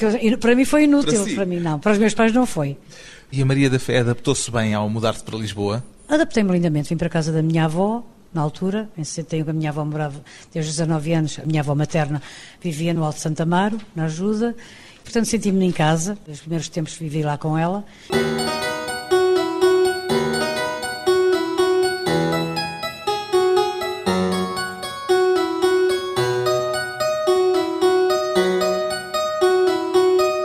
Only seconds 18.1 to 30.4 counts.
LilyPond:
<<
  \new Staff \with { instrumentName = "Harpsichord" } { \time 4/4 \key b \major \tempo 4 = 59 b'16 fis''16 b'16 fis''16 fis'16 e'16 fis'16 fis''16 b'16 fis''16 b'16 fis''16 fis'16 e'16 fis'16 fis''16 | b'16 e''16 gis''16 e''16 gis'16 fis'16 gis'16 e''16 ais'16 cis''16 fis''16 cis''16 fis'16 e'16 fis'16 cis''16 | b'16 dis''16 fis''16 dis''16 fis'16 e'16 fis'16 dis''16 b'16 dis''16 fis''16 dis''16 fis'16 e'16 fis'16 dis''16 | }
  \new Staff \with { instrumentName = "Harpsichord" } { \clef bass \time 4/4 \key b \major \tuplet 3/2 { dis,8 dis'8 r8 } r4 \tuplet 3/2 { dis,8 dis'8 r8 } r4 | e,8 r4. fis,8 r4. | b,8 r4. fis8 r4. | }
>>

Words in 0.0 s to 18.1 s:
Foi eu- para mim foi inútil, Para si? para mim não. Para os meus pais não foi. E a Maria da Fé adaptou-se bem ao mudar-se para Lisboa? Adaptei-me lindamente, vim para a casa da minha avó, na altura, em 61, a minha avó morava desde os 19 anos, a minha avó materna vivia no Alto Santa Amaro, na ajuda, portanto senti-me em casa, nos primeiros tempos vivi lá com ela